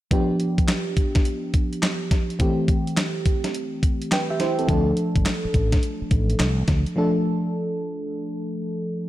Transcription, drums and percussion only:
0.11 kick loud
0.11 closed hi-hat medium
0.40 closed hi-hat medium
0.58 kick medium
0.58 closed hi-hat soft
0.68 snare loud
0.68 clap medium
0.68 closed hi-hat medium
0.97 kick medium
0.97 closed hi-hat medium
1.15 kick loud
1.15 snare medium
1.15 closed hi-hat medium
1.25 closed hi-hat medium
1.54 kick medium
1.54 closed hi-hat medium
1.73 closed hi-hat medium
1.82 snare loud
1.82 clap medium
1.82 closed hi-hat medium
2.11 kick medium
2.11 snare medium
2.11 closed hi-hat medium
2.30 closed hi-hat soft
2.40 kick loud
2.40 closed hi-hat medium
2.68 kick medium
2.68 closed hi-hat medium
2.87 closed hi-hat soft
2.97 snare loud
2.97 clap medium
2.97 closed hi-hat medium
3.25 kick medium
3.25 closed hi-hat medium
3.44 snare medium
3.44 closed hi-hat medium
3.54 closed hi-hat medium
3.83 kick medium
3.83 closed hi-hat medium
4.02 closed hi-hat medium
4.11 snare loud
4.11 clap medium
4.11 closed hi-hat medium
4.40 snare medium
4.40 closed hi-hat medium
4.59 closed hi-hat soft
4.69 kick loud
4.69 closed hi-hat medium
4.97 closed hi-hat medium
5.16 kick medium
5.16 closed hi-hat soft
5.25 snare loud
5.25 clap medium
5.25 closed hi-hat medium
5.54 kick medium
5.54 closed hi-hat medium
5.72 kick loud
5.72 snare medium
5.72 closed hi-hat medium
5.83 closed hi-hat medium
6.11 kick medium
6.11 closed hi-hat medium
6.30 closed hi-hat medium
6.39 snare loud
6.39 clap medium
6.39 closed hi-hat medium
6.68 kick medium
6.68 snare medium
6.68 closed hi-hat medium
6.86 closed hi-hat soft

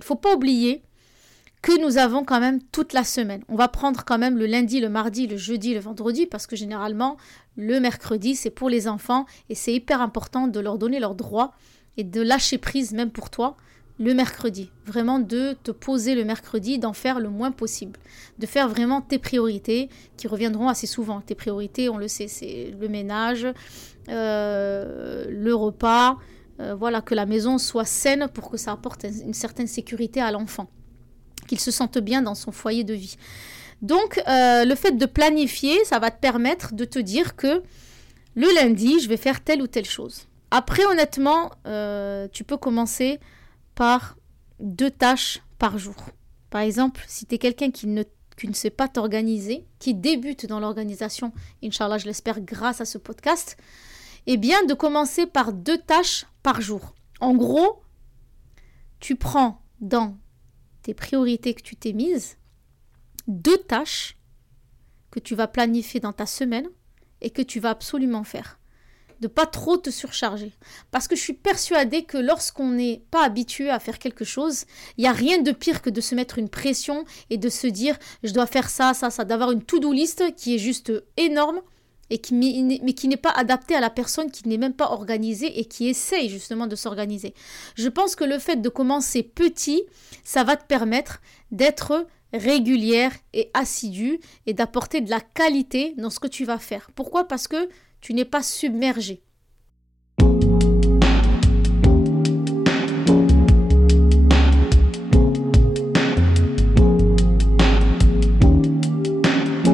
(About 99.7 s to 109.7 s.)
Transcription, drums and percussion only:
100.20 kick loud
100.20 closed hi-hat soft
100.41 closed hi-hat soft
100.61 closed hi-hat medium
100.83 closed hi-hat soft
101.02 snare loud
101.02 closed hi-hat medium
101.24 closed hi-hat soft
101.43 kick medium
101.43 closed hi-hat medium
101.65 closed hi-hat soft
101.84 kick loud
101.84 closed hi-hat medium
102.06 closed hi-hat soft
102.25 closed hi-hat medium
102.47 closed hi-hat soft
102.66 snare loud
102.66 closed hi-hat medium
102.88 closed hi-hat soft
103.07 closed hi-hat medium
103.29 closed hi-hat medium
103.48 kick loud
103.48 closed hi-hat soft
103.70 closed hi-hat soft
103.90 closed hi-hat medium
104.12 closed hi-hat medium
104.31 snare loud
104.31 closed hi-hat medium
104.52 closed hi-hat soft
104.72 kick medium
104.72 closed hi-hat medium
104.94 closed hi-hat soft
105.13 kick loud
105.13 closed hi-hat medium
105.35 closed hi-hat soft
105.54 kick loud
105.54 closed hi-hat medium
105.76 closed hi-hat medium
105.95 snare loud
105.95 closed hi-hat medium
106.17 closed hi-hat soft
106.36 closed hi-hat medium
106.58 closed hi-hat medium
106.77 kick loud
106.77 closed hi-hat soft
106.99 closed hi-hat soft
107.18 closed hi-hat medium
107.40 closed hi-hat soft
107.59 snare loud
107.59 closed hi-hat medium
107.81 closed hi-hat soft
108.00 kick medium
108.00 closed hi-hat medium
108.22 closed hi-hat soft
108.42 kick loud
108.42 closed hi-hat medium
108.64 closed hi-hat soft
108.83 closed hi-hat medium
109.05 closed hi-hat soft
109.24 snare loud
109.24 closed hi-hat medium
109.46 closed hi-hat soft
109.65 closed hi-hat medium

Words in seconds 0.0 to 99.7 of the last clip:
Faut pas oublier que nous avons quand même toute la semaine. On va prendre quand même le lundi, le mardi, le jeudi, le vendredi, parce que généralement, le mercredi, c'est pour les enfants et c'est hyper important de leur donner leurs droits et de lâcher prise même pour toi le mercredi. Vraiment de te poser le mercredi, d'en faire le moins possible. De faire vraiment tes priorités qui reviendront assez souvent. Tes priorités, on le sait, c'est le ménage, euh, le repas. Euh, voilà, que la maison soit saine pour que ça apporte une certaine sécurité à l'enfant. Qu'il se sente bien dans son foyer de vie. Donc, euh, le fait de planifier, ça va te permettre de te dire que le lundi, je vais faire telle ou telle chose. Après, honnêtement, tu peux commencer par deux tâches par jour. Par exemple, si tu es quelqu'un qui ne, sait pas t'organiser, qui débute dans l'organisation, Inch'Allah, je l'espère grâce à ce podcast, eh bien, de commencer par deux tâches par jour. En gros, tu prends dans tes priorités que tu t'es mises deux tâches que tu vas planifier dans ta semaine et que tu vas absolument faire de pas trop te surcharger. Parce que je suis persuadée que lorsqu'on n'est pas habitué à faire quelque chose, il n'y a rien de pire que de se mettre une pression et de se dire je dois faire ça, ça, ça, d'avoir une to-do list qui est juste énorme et qui, mais qui n'est pas adaptée à la personne qui n'est même pas organisée et qui essaye justement de s'organiser. Je pense que le fait de commencer petit, ça va te permettre d'être régulière et assidue et d'apporter de la qualité dans ce que tu vas faire. Pourquoi? Parce que tu n'es pas submergé.